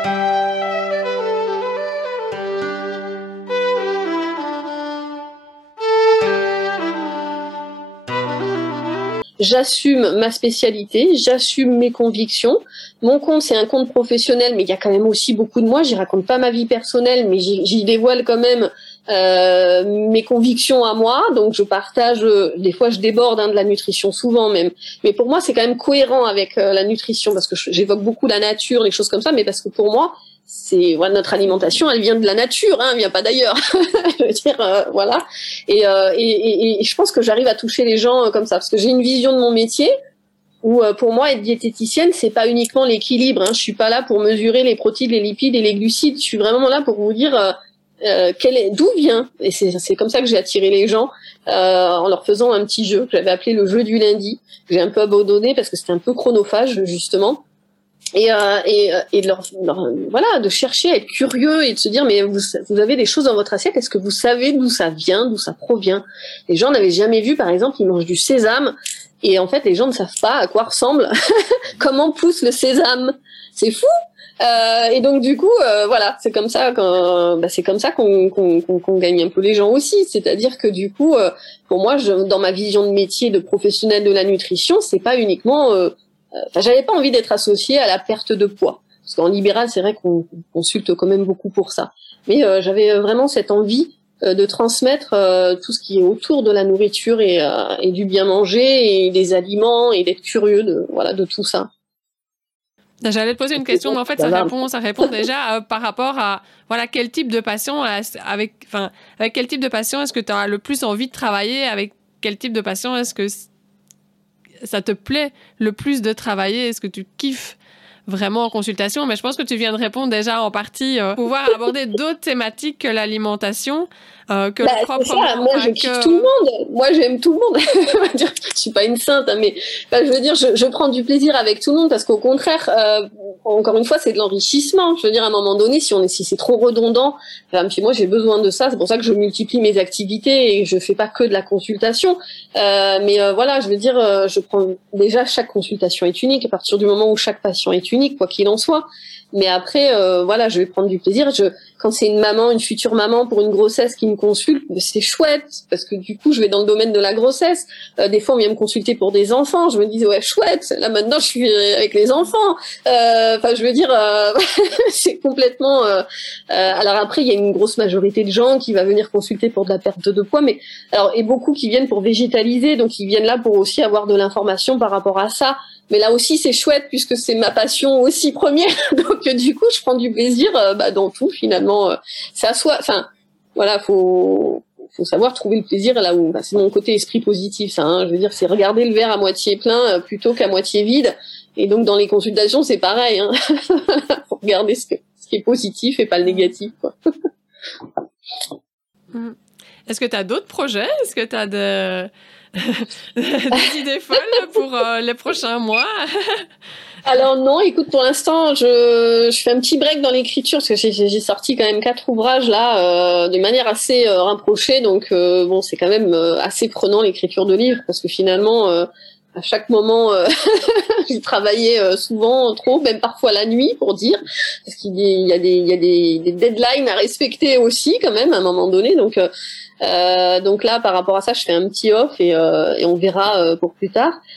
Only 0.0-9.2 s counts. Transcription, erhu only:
\new Staff \with { instrumentName = "Erhu" } { \time 2/4 \tempo 4 = 104 g''4 e''8 d''16 b'16 | a'8. b'16 d''8 b'16 a'16 | g'4. r8 | b'8 g'8 e'8 d'8 |
d'4 r4 | a'8. g'4 e'16 | d'4 d'8 r8 | b'16 d'16 g'16 e'16 d'16 e'8. | }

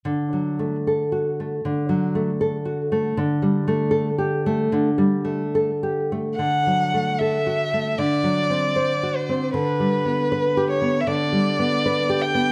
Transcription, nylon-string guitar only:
\new Staff \with { instrumentName = "Nylon-string guitar" } { \time 4/4 \key d \major \tempo 4 = 77 \tuplet 3/2 { d8 fis8 a8 a'8 fis'8 a8 d8 fis8 a8 a'8 fis'8 a8 } | \tuplet 3/2 { d8 g8 a8 a'8 g'8 a8 d8 g8 a8 a'8 g'8 a8 } | \tuplet 3/2 { d8 fis8 a8 a'8 fis'8 a8 d8 fis8 c'8 c''8 fis'8 c'8 } | \tuplet 3/2 { d8 g8 b8 b'8 g'8 b8 d8 g8 b8 b'8 g'8 b8 } | }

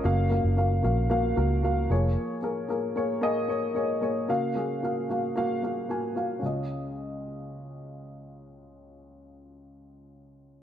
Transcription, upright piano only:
<<
  \new Staff \with { instrumentName = "Upright piano" } { \time 4/4 \key des \major \tempo 4 = 113 <bes ges' f''>8 <bes ges' f''>8 <bes ges' f''>8 <bes ges' f''>8 <bes ges' f''>8 <bes ges' bes'>8 <bes ges' f''>8 <bes aes' des''>8~ | <bes aes' des''>8 <bes aes' bes'>8 <bes aes' bes'>8 <bes aes' des''>8 <bes aes' ees''>8 <bes aes' des''>8 <bes aes' des''>8 <bes aes' des''>8 | <bes ges' f''>8 <bes ges' aes'>8 <bes ges' f''>8 <bes ges' f''>8 <bes ges' f''>8 <bes ges' f''>8 <bes ges' aes''>8 <bes ges' f''>8 | <des' f' ees''>1~ |
<des' f' ees''>1 | }
  \new Staff \with { instrumentName = "Upright piano" } { \clef bass \time 4/4 \key des \major des4. r2 f8~ | f4 r2. | des4. r2 r8 | des,1~ |
des,1 | }
>>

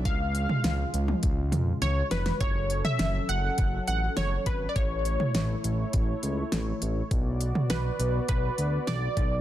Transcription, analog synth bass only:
\new Staff \with { instrumentName = "Analog synth bass" } { \clef bass \time 4/4 \key fis \minor \tempo 4 = 102 cis,4 cis,8 cis,8 cis,8 eis,8 cis,8 eis,,8 | fis,,4 fis,,8 fis,,8 fis,,8 a,,8 fis,,8 gis,,8 | a,,4 a,,8 a,,8 a,,8 cis,8 a,,8 a,,8 | b,,4 b,,8 b,,8 b,,8 d,8 b,,8 b,,8 | }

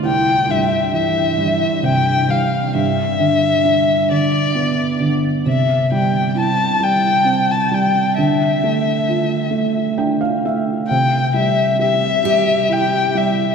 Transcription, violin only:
\new Staff \with { instrumentName = "Violin" } { \time 6/8 \key c \major \tempo 4. = 44 g''8 e''8 e''4 g''8 f''8 | e''4. d''4 r8 | e''8 g''8 a''8 g''8. a''16 g''8 | e''2 r4 |
g''8 e''8 e''4 g''8 e''8 | }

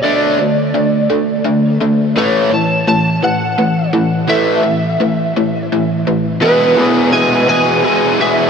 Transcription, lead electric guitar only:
\new Staff \with { instrumentName = "Lead electric guitar" } { \time 6/8 \key e \major \tempo 4. = 56 d''2~ d''8 r8 | cis''8 a''8 a''8 fis''4 r8 | e''2 r4 | b'4 gis''8 gis''4 e''8 | }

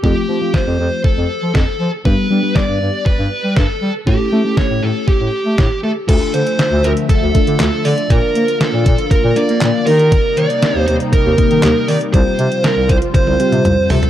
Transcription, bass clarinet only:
\new Staff \with { instrumentName = "Bass clarinet" } { \clef bass \time 4/4 \key a \minor \tempo 4 = 119 f,16 r16 f16 r8 f,16 f,16 r8 f,16 r16 f16 f,16 r16 f16 r16 | g,16 r16 g16 r8 g,16 g,16 r8 g,16 r16 g16 g,16 r16 g16 r16 | a,16 r16 a16 r8 a,16 a,16 r8 a,16 r16 a16 a,16 r16 a16 r16 | \key d \minor d,16 r16 d16 r8 d,16 d,16 r8 d,16 r16 d16 d,16 r16 d16 r16 |
bes,16 r16 bes16 r8 bes,16 bes,16 r8 bes,16 r16 bes16 bes,16 r16 ees8~ | ees16 r16 ees16 r8 ees,16 ees,16 r8 ees,16 r16 ees16 ees,16 r16 ees16 r16 | c,16 r16 c16 r8 c,16 c,16 r8 c,16 r16 c16 c,16 r16 c16 r16 | }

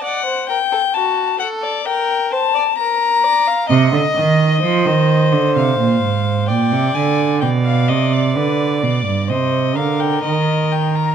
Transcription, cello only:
\new Staff \with { instrumentName = "Cello" } { \clef bass \time 4/4 \key c \minor \tempo 4 = 64 r1 | c16 d16 ees8 f16 ees8 d16 c16 bes,16 aes,8 bes,16 c16 d8 | b,8 c8 d8 b,16 g,16 c8 d8 ees4 | }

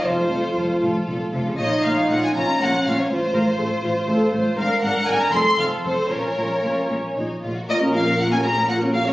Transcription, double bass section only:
\new Staff \with { instrumentName = "Double bass section" } { \clef bass \time 6/8 \key bes \minor \tempo 4. = 79 f,,8 f,,8 f,,8 f,,8 f,,8 f,,8 | bes,,8 bes,,8 bes,,8 bes,,8 bes,,8 bes,,8 | a,,8 a,,8 a,,8 a,,8 a,,8 a,,8 | aes,,8 aes,,8 aes,,8 f,,8 f,,8 f,,8 |
bes,,8 bes,,8 bes,,8 bes,,8 bes,,8 bes,,8 | bes,,2. | }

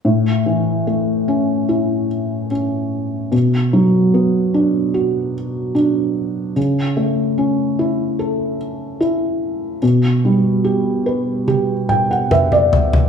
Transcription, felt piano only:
\new Staff \with { instrumentName = "Felt piano" } { \time 4/4 \key a \mixolydian \tempo 4 = 73 << { r1 | r1 | r1 | r2 r8 g''16 fis''16 e''16 d''8. | } \\ { a,8 e8 a8 cis'8 e'4 cis'4 | b,8 fis8 b8 d'8 fis'4 d'4 | cis8 a8 cis'8 e'8 a'4 e'4 | b,8 g8 g'8 b'8 g'4 b'4 | } >> }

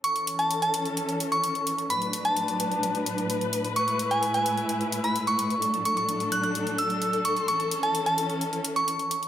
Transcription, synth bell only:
\new Staff \with { instrumentName = "Synth bell" } { \time 4/4 \key a \major \tempo 4 = 129 cis'''8 r16 a''8 a''8 r4 cis'''8 r8. | b''8 r16 a''4. r4. r16 | cis'''8 r16 gis''8 gis''8 r4 b''8 cis'''8. | r8 cis'''16 cis'''16 r8 fis'''16 fis'''16 r8 e'''8 r8 cis'''8 |
cis'''8 r16 a''8 a''8 r4 cis'''8 r8. | }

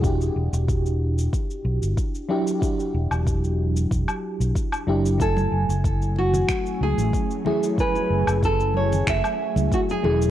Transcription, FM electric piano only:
\new Staff \with { instrumentName = "FM electric piano" } { \time 4/4 \key fis \minor \tempo 4 = 93 <d' e' fis' g'>2.~ <d' e' fis' g'>8 <fis d' e' g'>8 | <d' e' fis' g'>2.~ <d' e' fis' g'>8 <fis d' e' g'>8 | <fis a e' gis''>2.~ <fis a e' gis''>8 <fis a e' gis'>8 | <fis a e' gis''>2.~ <fis a e' gis''>8 <fis a e' gis'>8 | }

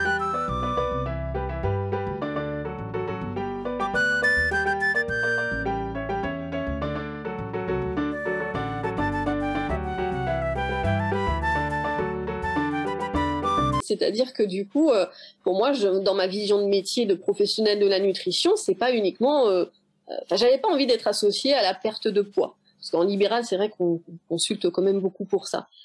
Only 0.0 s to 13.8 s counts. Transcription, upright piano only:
\new Staff \with { instrumentName = "Upright piano" } { \time 4/4 \key d \mixolydian \tempo 4 = 209 <g g' g''>4 <b b' d''>4 <b b' d''>8 <b b' d''>4 <e e' e''>8~ | <e e' e''>8 <g g' b'>8 <e e' e''>8 <g g' b'>4 <g g' b'>4 <d d' d''>8 | <d d' d''>4 <fis fis' a'>4 <fis fis' a'>8 <fis fis' a'>4 <g g' g''>8~ | <g g' g''>8 <b b' d''>8 <g g' g''>8 <b b' d''>4 <b b' d''>4 <g g' g''>8 |
<g g' g''>4 <bes bes' d''>4 <bes bes' d''>8 <bes bes' d''>4 <g g' g''>8~ | <g g' g''>8 <cis' cis'' e''>8 <g g' g''>8 <cis' cis'' e''>4 <cis' cis'' e''>4 <d d' d''>8 | <d d' d''>4 <fis fis' a'>4 <fis fis' a'>8 <fis fis' a'>4 <d d' d''>8 | r8 <fis fis' a'>8 <fis fis' a'>8 <d d' d''>4 <fis fis' a'>8 <d d' d''>4 |
<d d' d''>4 <d d' d''>8 <fis fis' g'>4 <fis fis' g'>4 <e e' e''>8~ | <e e' e''>8 <g g' b'>8 <g g' b'>8 <e e' e''>4 <g g' b'>8 <e e' e''>4 | <d d' d''>4 <d d' d''>8 <fis fis' a'>4 <fis fis' a'>4 <d d' d''>8~ | <d d' d''>8 <g g' b'>8 <g g' b'>8 <d d' d''>4 <g g' b'>8 <d d' d''>4 | }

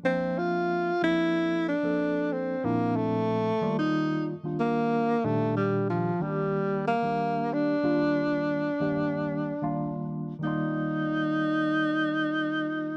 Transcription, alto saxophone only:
\new Staff \with { instrumentName = "Alto saxophone" } { \time 4/4 \key ees \lydian \tempo 4 = 92 c'8 f'4 fes'4 d'4 c'8 | bes8 a4~ a16 ees'8. r8 bes4 | a8 g8 f8 g4 bes4 d'8~ | d'2.~ d'8 r8 |
ees'1 | }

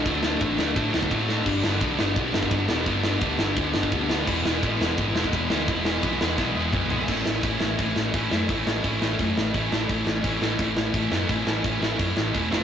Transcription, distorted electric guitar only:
\new Staff \with { instrumentName = "Distorted electric guitar" } { \time 4/4 \key a \major \tempo 4 = 171 <d fis a d'>8 <d fis a d'>8 <d fis a d'>8 <d fis a d'>8 <d fis a d'>8 <d fis a d'>8 <d fis a d'>8 <d fis a d'>8 | <g, d g b d'>8 <g, d g b d'>8 <g, d g b d'>8 <g, d g b d'>8 <g, d g b d'>8 <g, d g b d'>8 <g, d g b d'>8 <g, d g b d'>8 | <g, d g b d'>8 <g, d g b d'>8 <g, d g b d'>8 <g, d g b d'>8 <g, d g b d'>8 <g, d g b d'>8 <g, d g b d'>8 <g, d g b d'>8 | <e gis b e'>8 <e gis b e'>8 <e gis b e'>8 <e gis b e'>8 <e gis b e'>8 <e gis b e'>8 <e gis b e'>8 <e gis b e'>8 |
<e gis b e'>8 <e gis b e'>8 <e gis b e'>8 <e gis b e'>8 <e gis b e'>8 <e gis b e'>8 <e gis b e'>8 <e gis b e'>8 | <a, e a cis' e'>4 <a, e a cis' e'>8 <a, e a cis' e'>8 <a, e a cis' e'>4 <a, e a cis' e'>8 <a, e a cis' e'>8 | <a, e a cis' e'>4 <a, e a cis' e'>8 <a, e a cis' e'>8 <a, e a cis' e'>4 <a, e a cis' e'>8 <a, e a cis' e'>8 | <a, e a cis' e'>4 <a, e a cis' e'>8 <a, e a cis' e'>8 <a, e a cis' e'>4 <a, e a cis' e'>8 <a, e a cis' e'>8 |
<a, e a cis' e'>4 <a, e a cis' e'>8 <a, e a cis' e'>8 <a, e a cis' e'>4 <a, e a cis' e'>8 <f a c' f'>8 | }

